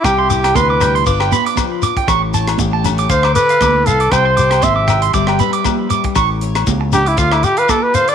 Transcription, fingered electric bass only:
X:1
M:4/4
L:1/8
Q:"Swing 16ths" 1/4=118
K:C
V:1 name="Fingered electric bass" clef=bass
C,,2 D,,2 G,,, z3 | A,,,2 A,,,2 D,, z D,, C,, | C,,2 _A,,,2 G,,, z3 | A,,,2 ^C,,2 D,, z3 |]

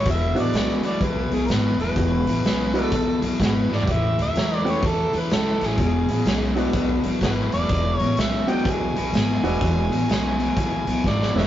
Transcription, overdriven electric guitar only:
X:1
M:4/4
L:1/8
Q:"Swing" 1/4=126
K:Emix
V:1 name="Overdriven electric guitar" clef=bass
[E,,B,,] [E,,B,,] [E,,C,] [E,,B,,] [E,,B,,] [E,,B,,] [E,,B,,] [E,,B,,] | [E,,B,,] [E,,B,,] [E,,C,] [E,,B,,] [E,,B,,] [E,,B,,] [E,,B,,] [E,,B,,] | [A,,E,] [A,,E,] [A,,F,] [A,,E,] [A,,E,] [A,,E,] [A,,E,] [A,,E,] | [E,,B,,] [E,,B,,] [E,,C,] [E,,B,,] [E,,B,,] [E,,B,,] [E,,B,,] [E,,B,,] |
[E,,B,,] [E,,B,,] [E,,C,] [E,,B,,] [E,,B,,] [E,,B,,] [E,,B,,] [E,,B,,] | [E,,B,,] [E,,B,,] [E,,C,] [E,,B,,] [E,,B,,] [E,,B,,] [E,,B,,] [E,,B,,] |]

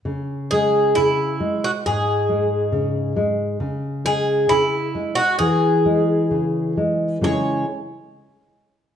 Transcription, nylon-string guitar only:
X:1
M:2/4
L:1/8
Q:1/4=67
K:C#m
V:1 name="Nylon-string guitar" clef=bass
C, G, C, G, | G,, G, C, G, | C, G, C, G, | E, G, C, G, |
[C,G,CEG] z3 |]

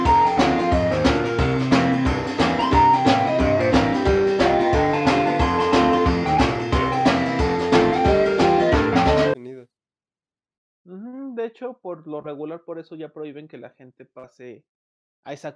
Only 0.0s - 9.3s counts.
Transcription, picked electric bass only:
X:1
M:4/4
L:1/8
Q:"Swing" 1/4=180
K:Cmix
V:1 name="Picked electric bass" clef=bass
F,,, z D,, z F,, _E,, D,, z | C,, z F,, z C,, z E,, z | G,, z A,, z C, B,, A,,, z | G,,, z C,, z G,,, z E,,, z |
F,,, z D,, z F,, _E,, C,, z | C,, z F,, z F,,, z A,,, z | G,,, z E,, z G,, F,, D,, z |]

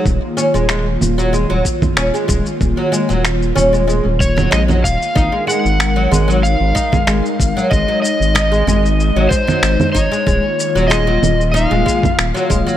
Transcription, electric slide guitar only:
X:1
M:4/4
L:1/8
Q:"Swing 16ths" 1/4=94
K:Ebdor
V:1 name="Electric slide guitar"
z8 | z4 z d e f- | f g3 f4 | e e4 c2 d- |
d2 e2 f4 |]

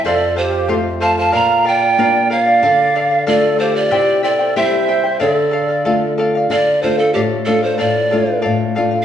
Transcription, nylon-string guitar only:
X:1
M:2/4
L:1/8
Q:1/4=93
K:Dm
V:1 name="Nylon-string guitar"
F,,2 [A,CF]2 | B,,2 [B,DF]2 | D,2 [A,DF]2 | C,2 [G,CE]2 |
D,2 [A,DF]2 | D, [A,DF] A,, [A,DF] | A,, [A,DF] A,, [A,DF] |]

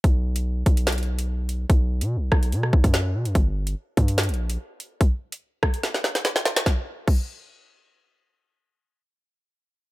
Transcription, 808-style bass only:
X:1
M:4/4
L:1/16
Q:1/4=145
K:Glyd
V:1 name="808-style bass" clef=bass
B,,,6 B,,,8- B,,,2 | B,,,3 B,,3/2 B,,,3/2 B,,,2 B,,2 B,,, F,,3 B,, F,, | G,,,4 z2 G,,3 _B,,,3 z4 | z16 |
z16 | z16 |]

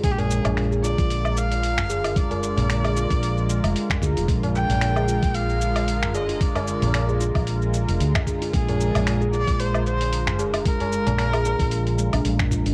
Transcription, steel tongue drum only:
X:1
M:4/4
L:1/16
Q:"Swing 16ths" 1/4=113
K:Bbmix
V:1 name="Steel tongue drum"
A, B4 A F F4 z3 A F | A, B4 A F z6 z A F | A, B4 A F z6 z A F | A, B4 A F z6 z A F |
A, B4 A F F4 z3 A F | A, B4 A F F3 A, D A, z F D |]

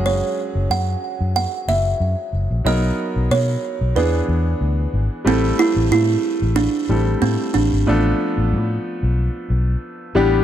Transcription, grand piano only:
X:1
M:4/4
L:1/8
Q:"Swing 16ths" 1/4=92
K:F#mix
V:1 name="Grand piano"
[F,G,CG]6- [F,G,CG] z | [F,B,DA]4 [E,B,=DG]4 | [K:Am] [G,A,CEA]4- [G,A,CEA] [G,A,CEA]3 | [F,A,B,DA]6- [F,A,B,DA] [E,G,B,DG] |]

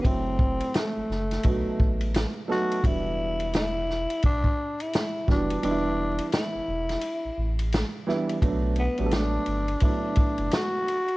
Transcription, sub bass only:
X:1
M:4/4
L:1/16
Q:"Swing 16ths" 1/4=86
K:Em
V:1 name="Sub bass" clef=bass
F,,,4 z F,,, F,,,2 B,,, A,,, A,,,3 z3 | E,,,6- E,,, z B,,,2 z4 =F,,,2 | E,,,4 z E,,, E,,,2 z A,,, A,,,3 z3 | B,,,3 A,,,3 G,,,2 z3 F,,, z4 |]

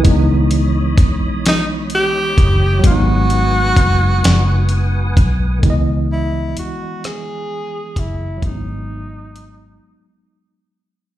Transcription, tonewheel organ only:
X:1
M:6/8
L:1/8
Q:3/8=43
K:C#m
V:1 name="Tonewheel organ"
[cdbd']6 | [Bfgd']6 | z6 | z6 |]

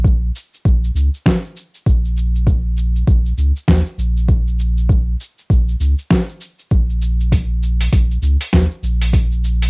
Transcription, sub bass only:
X:1
M:4/4
L:1/8
Q:"Swing 16ths" 1/4=99
K:Bbm
V:1 name="Sub bass" clef=bass
B,,, z B,,, D,, z2 B,,,2- | B,,,2 B,,, D,, E,, B,,,3- | B,,, z B,,, D,, z2 B,,,2- | B,,,2 B,,, D,, E,, B,,,3 |]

